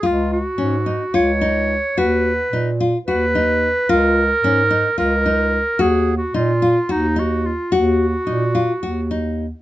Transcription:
0.03 bass clarinet C#2, nylon-string guitar F4, clarinet F4
0.33 clarinet F#4
0.58 bass clarinet G#2, nylon-string guitar C#4
0.86 nylon-string guitar D#4
1.13 bass clarinet C#2, nylon-string guitar F4, clarinet C#5
1.41 nylon-string guitar D#4
1.97 bass clarinet D#2, nylon-string guitar F#4, clarinet B4
2.52 bass clarinet A#2, nylon-string guitar D#4
2.80 nylon-string guitar F4
3.07 bass clarinet D#2, nylon-string guitar F#4, clarinet B4
3.35 nylon-string guitar D#4
3.89 bass clarinet C#2, nylon-string guitar F4, clarinet A#4
4.43 bass clarinet G#2, nylon-string guitar C#4
4.71 nylon-string guitar D#4
4.97 bass clarinet C#2, nylon-string guitar F4, clarinet A#4
5.26 nylon-string guitar D#4
5.79 bass clarinet D#2, nylon-string guitar F#4, clarinet G#4
6.17 clarinet F#4
6.34 bass clarinet A#2, nylon-string guitar D#4, clarinet F4
6.62 nylon-string guitar F4
6.89 bass clarinet D#2, clarinet D#4, nylon-string guitar F#4
7.16 nylon-string guitar D#4, clarinet F#4
7.46 clarinet F4
7.72 bass clarinet D#2, nylon-string guitar F#4, clarinet F#4
8.27 bass clarinet A#2, nylon-string guitar D#4
8.55 nylon-string guitar F4
8.83 bass clarinet D#2, nylon-string guitar F#4
9.11 nylon-string guitar D#4

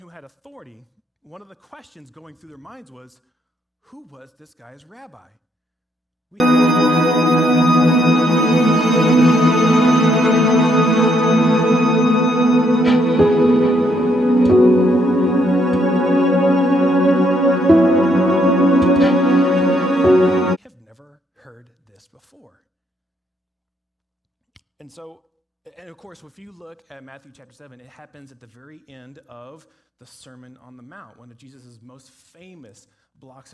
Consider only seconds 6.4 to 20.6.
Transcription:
Already playing: ambient pad E3 B3 D#4 B4, synth drone F#3, synth texture D#6
6.65 ambient pad A3
6.98 ambient pad A4
12.63 synth drone F#3, ambient pad F#3, synth texture D#6
12.95 ambient pad C#4
13.19 felt piano G#4
14.05 ambient pad C#5
14.50 felt piano F#4
17.69 felt piano E4
19.03 ambient pad A#4
19.72 ambient pad D#4
20.04 felt piano F#4

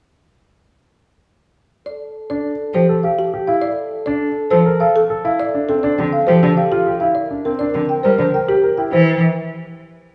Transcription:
1.86 french horn A4, marimba D5
2.30 grand piano D4, marimba D5
2.74 cello F3, grand piano G4, marimba C5
2.89 grand piano A4
3.04 grand piano G4, marimba F5
3.19 marimba G4
3.34 grand piano G4
3.47 grand piano E4, marimba F5
3.62 french horn A4, marimba D5
4.06 grand piano D4, marimba D5
4.51 cello F3, grand piano A4, marimba C5
4.66 grand piano A#4
4.80 grand piano A4, marimba F5
4.95 marimba A4
5.10 grand piano A4
5.24 grand piano E4, marimba F5
5.39 french horn A4, marimba D5
5.54 grand piano D4
5.69 grand piano C4, marimba A4
5.83 grand piano D4, marimba D5
5.98 cello D3, grand piano C4
6.13 marimba F5
6.27 cello F3, grand piano G4, marimba C5
6.42 cello D3, grand piano A4
6.57 grand piano G4, marimba F5
6.72 grand piano F4, marimba G4
6.87 grand piano G4
7.00 grand piano E4, marimba F5
7.15 french horn A#4, marimba D5
7.30 grand piano D4
7.45 grand piano C4, marimba A#4
7.59 grand piano D4, marimba D5
7.74 cello D3, grand piano C4
7.89 marimba G5
8.03 cello G3, grand piano A#4, marimba C5
8.18 cello D3, grand piano C5
8.34 grand piano A#4, marimba G5
8.48 grand piano G4, marimba G4
8.64 grand piano A#4
8.78 grand piano E4, marimba G5
8.92 cello E3, grand piano E4, marimba C5

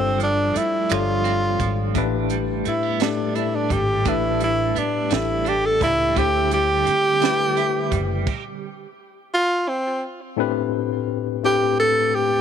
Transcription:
Already playing: fingered electric bass G1, clean electric guitar G2 G3 C4, tine electric piano G3 D4 F4 A4 C5, tenor saxophone C4
0.18 clean electric guitar F3, closed hi-hat
0.23 tenor saxophone D4
0.54 clean electric guitar A3, tenor saxophone E4, muted fingered electric bass stroke, closed hi-hat
0.90 fingered electric bass G1, clean electric guitar F3, tine electric piano G3 D4 F4 A4 C#5, tenor saxophone F4, finger snap, closed hi-hat
1.00 tine electric piano D5
1.24 clean electric guitar C4, closed hi-hat
1.60 fingered electric bass G#1, clean electric guitar F3, kick, closed hi-hat
1.95 fingered electric bass A1, tine electric piano A2 A3 C#4 G4 B4, clean electric guitar A2 D4, kick, closed hi-hat
2.03 tine electric piano D4
2.30 clean electric guitar G3, closed hi-hat
2.65 clean electric guitar A3, tenor saxophone E4, muted fingered electric bass stroke, closed hi-hat
2.83 clean electric guitar B3
3.00 tine electric piano A2 A3 D4 G4 A4, clean electric guitar G3, tenor saxophone D4, snare, closed hi-hat
3.35 clean electric guitar D4, tenor saxophone E4, closed hi-hat
3.55 tenor saxophone D4
3.70 fingered electric bass G#1, clean electric guitar G3, tenor saxophone G4, kick, closed hi-hat
4.05 fingered electric bass A1, clean electric guitar A2 D4, tine electric piano A2 A3 D4 G4 B4, tenor saxophone E4, kick, closed hi-hat
4.40 clean electric guitar G3, tenor saxophone E4, closed hi-hat
4.75 clean electric guitar B3, tenor saxophone D4, muted fingered electric bass stroke, closed hi-hat
5.10 fingered electric bass A1, tine electric piano A2 A3 D4 G4 A4, clean electric guitar G3, tenor saxophone E4, snare, closed hi-hat
5.45 clean electric guitar D4, tenor saxophone G4, closed hi-hat
5.66 tenor saxophone A4
5.80 fingered electric bass C#2, clean electric guitar G3, tenor saxophone E4, kick, closed hi-hat
6.16 fingered electric bass D2, clean electric guitar D3 E4, tine electric piano D3 A3 E4 G4 C5, tenor saxophone G4, kick, closed hi-hat
6.51 clean electric guitar G3, tenor saxophone G4, closed hi-hat
6.85 clean electric guitar C4, muted fingered electric bass stroke, closed hi-hat
7.21 tine electric piano D3 A3 E4 G4 B4, clean electric guitar G3, snare, closed hi-hat
7.57 clean electric guitar E4, closed hi-hat
7.91 fingered electric bass F#1, clean electric guitar G3, kick, closed hi-hat
8.27 kick, crash
9.34 tenor saxophone F4
9.69 tenor saxophone C4
10.37 tine electric piano A2 A3 C4 D4 G4 B4
11.43 tine electric piano A2 A3 C4 D4 G4 B4, tenor saxophone G4
11.80 tenor saxophone A4
12.15 tenor saxophone G4

